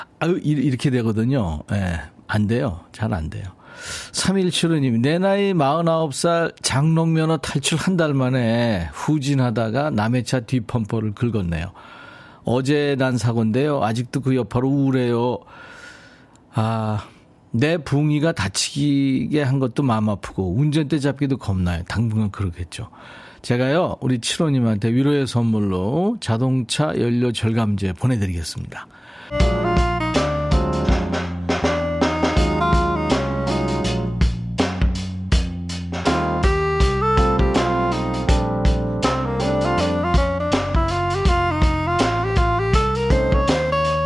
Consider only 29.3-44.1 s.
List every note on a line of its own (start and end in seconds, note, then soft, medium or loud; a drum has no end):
29.30 29.66 D4 medium
29.40 30.10 A#1 loud
29.40 29.68 F#3 medium
29.40 29.68 G#3 medium
29.40 29.68 D4 medium
29.40 29.69 F4 medium
29.40 kick loud
29.40 closed hi-hat medium
29.64 29.99 F4 loud
29.77 kick medium
29.77 closed hi-hat medium
30.00 30.13 D#4 medium
30.14 30.84 D2 medium
30.14 30.54 D4 medium
30.14 snare medium
30.14 closed hi-hat loud
30.50 31.05 F#3 medium
30.50 31.05 G#3 medium
30.50 30.88 C4 medium
30.50 31.05 D4 medium
30.50 31.06 F4 medium
30.50 kick medium
30.50 closed hi-hat medium
30.73 closed hi-hat soft
30.88 31.58 F2 loud
30.88 kick medium
30.88 snare medium
31.12 snare soft
31.49 snare medium
31.62 32.32 E2 medium
31.62 32.03 D4 medium
31.62 snare medium
32.01 32.59 D#4 loud
32.01 snare medium
32.23 snare medium
32.35 33.07 D#2 medium
32.35 33.41 F#3 medium
32.35 33.41 G#3 medium
32.35 33.41 C#4 medium
32.35 33.41 F4 medium
32.35 kick loud
32.35 closed hi-hat medium
32.60 32.97 F4 loud
32.73 kick medium
32.73 closed hi-hat medium
32.96 33.14 D#4 medium
33.10 33.80 C2 medium
33.10 33.52 C#4 medium
33.10 snare loud
33.10 closed hi-hat loud
33.46 34.01 F#3 medium
33.46 34.01 G#3 medium
33.46 34.01 C#4 medium
33.46 34.02 F4 medium
33.46 closed hi-hat medium
33.50 33.86 D#4 medium
33.68 closed hi-hat soft
33.84 34.54 A#1 medium
33.84 closed hi-hat medium
34.21 kick medium
34.21 closed hi-hat medium
34.58 35.29 F#2 medium
34.58 snare loud
34.58 closed hi-hat loud
34.82 kick medium
34.95 closed hi-hat medium
35.32 36.03 F2 loud
35.32 kick loud
35.32 closed hi-hat medium
35.69 closed hi-hat medium
35.92 snare soft
36.05 36.77 D#2 medium
36.05 36.34 G3 medium
36.05 36.34 A3 medium
36.05 36.34 C4 medium
36.05 36.34 D#4 medium
36.05 36.40 F4 medium
36.05 snare loud
36.05 closed hi-hat loud
36.43 37.03 G4 loud
36.43 kick medium
36.43 closed hi-hat medium
36.80 37.51 C2 medium
36.80 kick medium
36.80 closed hi-hat medium
37.02 37.38 A4 loud
37.17 38.22 G3 medium
37.17 38.22 A3 medium
37.17 38.23 C4 medium
37.17 38.23 F4 medium
37.17 kick loud
37.17 closed hi-hat medium
37.39 37.57 G4 medium
37.39 kick medium
37.54 38.25 B1 loud
37.54 37.94 F4 medium
37.54 snare loud
37.54 closed hi-hat loud
37.92 38.29 D#4 medium
37.92 closed hi-hat medium
38.14 closed hi-hat medium
38.27 38.99 A#1 loud
38.27 39.33 G3 medium
38.27 39.33 A3 medium
38.27 39.34 C4 medium
38.27 39.34 D4 medium
38.27 kick loud
38.27 closed hi-hat loud
38.65 kick medium
38.65 closed hi-hat medium
39.03 39.73 C2 medium
39.03 39.27 C4 medium
39.03 snare loud
39.03 closed hi-hat loud
39.26 39.43 A#3 medium
39.39 39.94 G3 medium
39.39 39.94 A3 medium
39.39 39.94 C4 medium
39.39 39.48 C#4 medium
39.39 39.66 D4 medium
39.39 closed hi-hat medium
39.47 39.98 D4 medium
39.61 39.82 F4 medium
39.61 closed hi-hat soft
39.77 40.47 F2 loud
39.77 40.05 D4 medium
39.77 closed hi-hat medium
40.03 40.16 F4 medium
40.14 40.36 C#4 medium
40.14 kick medium
40.14 closed hi-hat medium
40.40 40.72 D4 medium
40.51 41.21 F#1 medium
40.51 snare loud
40.51 closed hi-hat medium
40.75 40.93 E4 medium
40.75 kick medium
40.88 41.16 F4 medium
40.88 closed hi-hat medium
41.10 closed hi-hat medium
41.15 41.30 G4 loud
41.25 41.96 F1 loud
41.25 41.53 F4 loud
41.25 kick loud
41.25 closed hi-hat medium
41.51 41.88 D#4 medium
41.62 kick medium
41.62 closed hi-hat medium
41.87 42.26 F4 loud
41.99 42.74 A1 medium
41.99 snare loud
41.99 closed hi-hat loud
42.24 42.39 G4 medium
42.36 42.61 F4 medium
42.36 kick medium
42.36 closed hi-hat medium
42.59 42.74 G4 medium
42.73 43.44 C2 loud
42.73 42.98 A4 loud
42.73 kick medium
42.73 closed hi-hat medium
42.95 43.12 A#4 loud
42.95 closed hi-hat soft
43.10 43.38 A3 medium
43.10 43.38 C4 medium
43.10 43.38 C#4 medium
43.10 43.39 D#4 medium
43.10 43.36 C5 loud
43.10 kick loud
43.10 closed hi-hat medium
43.32 43.51 C#5 loud
43.32 kick medium
43.48 44.05 D#2 loud
43.48 43.70 C5 loud
43.48 snare loud
43.48 closed hi-hat loud
43.72 44.05 C#5 loud
43.85 closed hi-hat medium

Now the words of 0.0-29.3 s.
아유 이렇게 되거든요. 예. 네, 안 돼요. 잘 안 돼요. 3175님, 내 나이 49살 장롱 면허 탈출 한 달 만에 후진하다가 남의 차 뒷범퍼를 긁었네요. 어제 난 사고인데요. 아직도 그 여파로 우울해요. 아, 내 붕이가 다치게 한 것도 마음 아프고 운전대 잡기도 겁나요. 당분간 그러겠죠. 제가요, 우리 7호님한테 위로의 선물로 자동차 연료 절감제 보내드리겠습니다.